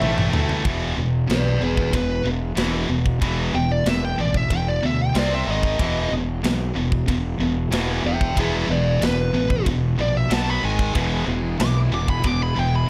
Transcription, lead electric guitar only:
0, 0, Header, 1, 2, 480
1, 0, Start_track
1, 0, Key_signature, 4, "major"
1, 0, Tempo, 643777
1, 485, Time_signature, 4, 2, 24, 8
1, 9614, End_track
2, 0, Start_track
2, 0, Title_t, "Lead electric guitar"
2, 0, Program_c, 0, 29
2, 0, Note_on_c, 0, 76, 95
2, 220, Note_off_c, 0, 76, 0
2, 980, Note_on_c, 0, 71, 81
2, 986, Note_on_c, 0, 74, 79
2, 1206, Note_off_c, 0, 74, 0
2, 1210, Note_off_c, 0, 71, 0
2, 1217, Note_on_c, 0, 68, 64
2, 1223, Note_on_c, 0, 71, 67
2, 1433, Note_off_c, 0, 68, 0
2, 1443, Note_off_c, 0, 71, 0
2, 1456, Note_on_c, 0, 71, 87
2, 1681, Note_off_c, 0, 71, 0
2, 2649, Note_on_c, 0, 79, 104
2, 2761, Note_off_c, 0, 79, 0
2, 2770, Note_on_c, 0, 74, 80
2, 2897, Note_off_c, 0, 74, 0
2, 2897, Note_on_c, 0, 76, 76
2, 3017, Note_off_c, 0, 76, 0
2, 3017, Note_on_c, 0, 79, 78
2, 3124, Note_off_c, 0, 79, 0
2, 3136, Note_on_c, 0, 74, 74
2, 3258, Note_off_c, 0, 74, 0
2, 3258, Note_on_c, 0, 76, 78
2, 3365, Note_off_c, 0, 76, 0
2, 3374, Note_on_c, 0, 79, 85
2, 3483, Note_off_c, 0, 79, 0
2, 3492, Note_on_c, 0, 74, 83
2, 3620, Note_off_c, 0, 74, 0
2, 3620, Note_on_c, 0, 76, 88
2, 3726, Note_off_c, 0, 76, 0
2, 3739, Note_on_c, 0, 79, 97
2, 3846, Note_off_c, 0, 79, 0
2, 3863, Note_on_c, 0, 74, 83
2, 3968, Note_off_c, 0, 74, 0
2, 3987, Note_on_c, 0, 76, 82
2, 4090, Note_off_c, 0, 76, 0
2, 4110, Note_on_c, 0, 75, 84
2, 4561, Note_off_c, 0, 75, 0
2, 6015, Note_on_c, 0, 76, 76
2, 6022, Note_on_c, 0, 79, 87
2, 6245, Note_off_c, 0, 79, 0
2, 6248, Note_off_c, 0, 76, 0
2, 6259, Note_on_c, 0, 68, 81
2, 6263, Note_on_c, 0, 76, 91
2, 6475, Note_off_c, 0, 68, 0
2, 6486, Note_off_c, 0, 76, 0
2, 6496, Note_on_c, 0, 71, 76
2, 6502, Note_on_c, 0, 74, 82
2, 6714, Note_off_c, 0, 71, 0
2, 6725, Note_off_c, 0, 74, 0
2, 6745, Note_on_c, 0, 71, 91
2, 7200, Note_off_c, 0, 71, 0
2, 7463, Note_on_c, 0, 74, 96
2, 7582, Note_off_c, 0, 74, 0
2, 7582, Note_on_c, 0, 76, 88
2, 7690, Note_off_c, 0, 76, 0
2, 7705, Note_on_c, 0, 81, 94
2, 7827, Note_off_c, 0, 81, 0
2, 7827, Note_on_c, 0, 83, 85
2, 7933, Note_off_c, 0, 83, 0
2, 7938, Note_on_c, 0, 80, 90
2, 8165, Note_off_c, 0, 80, 0
2, 8660, Note_on_c, 0, 86, 99
2, 8770, Note_off_c, 0, 86, 0
2, 8904, Note_on_c, 0, 86, 92
2, 9012, Note_off_c, 0, 86, 0
2, 9020, Note_on_c, 0, 83, 90
2, 9149, Note_off_c, 0, 83, 0
2, 9149, Note_on_c, 0, 86, 78
2, 9254, Note_off_c, 0, 86, 0
2, 9268, Note_on_c, 0, 83, 90
2, 9374, Note_off_c, 0, 83, 0
2, 9386, Note_on_c, 0, 79, 86
2, 9493, Note_off_c, 0, 79, 0
2, 9511, Note_on_c, 0, 83, 88
2, 9614, Note_off_c, 0, 83, 0
2, 9614, End_track
0, 0, End_of_file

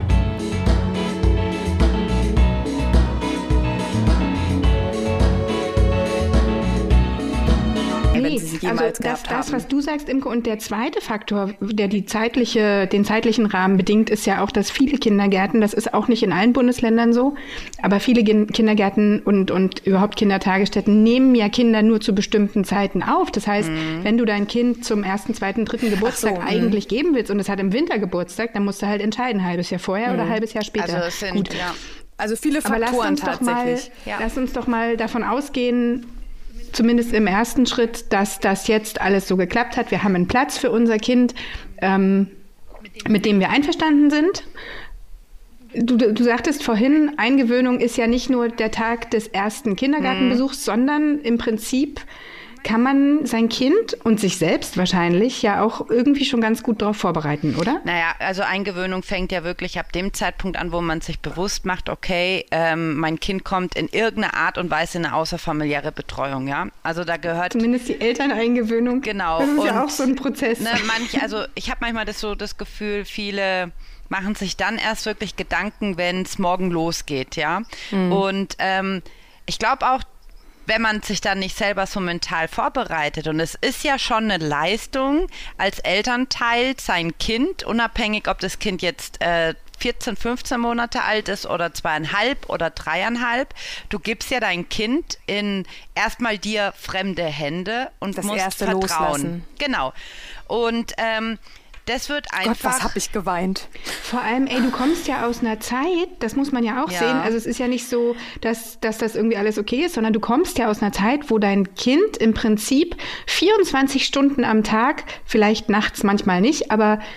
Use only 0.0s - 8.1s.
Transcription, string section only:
0, 0, Header, 1, 2, 480
1, 0, Start_track
1, 0, Tempo, 567108
1, 86, Time_signature, 4, 2, 24, 8
1, 6892, End_track
2, 0, Start_track
2, 0, Title_t, "String section"
2, 0, Program_c, 0, 48
2, 80, Note_on_c, 0, 54, 86
2, 80, Note_on_c, 0, 64, 79
2, 81, Note_on_c, 0, 69, 93
2, 1968, Note_off_c, 0, 54, 0
2, 1968, Note_off_c, 0, 64, 0
2, 1969, Note_off_c, 0, 69, 0
2, 2005, Note_on_c, 0, 54, 83
2, 2005, Note_on_c, 0, 71, 99
2, 2009, Note_on_c, 0, 63, 82
2, 3891, Note_off_c, 0, 54, 0
2, 3891, Note_off_c, 0, 71, 0
2, 3893, Note_off_c, 0, 63, 0
2, 3930, Note_on_c, 0, 73, 100
2, 3931, Note_on_c, 0, 57, 81
2, 3931, Note_on_c, 0, 66, 94
2, 5813, Note_off_c, 0, 73, 0
2, 5814, Note_off_c, 0, 57, 0
2, 5814, Note_off_c, 0, 66, 0
2, 5844, Note_on_c, 0, 75, 96
2, 5846, Note_on_c, 0, 57, 76
2, 5847, Note_on_c, 0, 66, 82
2, 6892, Note_off_c, 0, 57, 0
2, 6892, Note_off_c, 0, 66, 0
2, 6892, Note_off_c, 0, 75, 0
2, 6892, End_track
0, 0, End_of_file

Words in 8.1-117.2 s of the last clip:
mehr, wenn sie sie jemals also das, gehabt das, haben. Was du sagst, Imke, und der zweite Faktor, der die zeitliche, den zeitlichen Rahmen bedingt, ist ja auch, dass viele Kindergärten, das ist auch nicht in allen Bundesländern so, aber viele Kindergärten und, und überhaupt Kindertagesstätten nehmen ja Kinder nur zu bestimmten Zeiten auf. Das heißt, wenn du dein Kind zum ersten, zweiten, dritten Geburtstag mhm. eigentlich geben willst und es hat im Winter Geburtstag, dann musst du halt entscheiden, halbes Jahr vorher oder ein halbes Jahr später. Also sind, Gut. ja. Also viele Aber lass Faktoren uns doch mal, tatsächlich. Ja. lass uns doch mal davon ausgehen, zumindest im ersten Schritt, dass das jetzt alles so geklappt hat. Wir haben einen Platz für unser Kind, ähm, mit dem wir einverstanden sind. Du, du sagtest vorhin, Eingewöhnung ist ja nicht nur der Tag des ersten Kindergartenbesuchs, sondern im Prinzip kann man sein Kind und sich selbst wahrscheinlich ja auch irgendwie schon ganz gut darauf vorbereiten, oder? Naja, also Eingewöhnung fängt ja wirklich ab dem Zeitpunkt an, wo man sich bewusst macht, okay, ähm, mein Kind kommt in irgendeiner Art und Weise in eine außerfamiliäre Betreuung, ja. Also da gehört Zumindest die Elterneingewöhnung. Genau. Das ist ja Und, auch so ein Prozess. Ne, manch, also ich habe manchmal das so das Gefühl, viele machen sich dann erst wirklich Gedanken, wenn es morgen losgeht, ja. Und ähm, ich glaube auch, wenn man sich dann nicht selber so mental vorbereitet. Und es ist ja schon eine Leistung als Elternteil, sein Kind, unabhängig, ob das Kind jetzt äh, 14, 15 Monate alt ist oder zweieinhalb oder dreieinhalb. Du gibst ja dein Kind in erstmal dir fremde Hände und Das musst erste vertrauen. Loslassen. Genau. Und ähm, das wird Gott, einfach. was hab ich geweint. Vor allem, ey, du kommst ja aus einer Zeit, das muss man ja auch Ja. sehen. Also es ist ja nicht so, dass, dass das irgendwie alles okay ist, sondern du kommst ja aus einer Zeit, wo dein Kind im Prinzip 24 Stunden am Tag, vielleicht nachts manchmal nicht, aber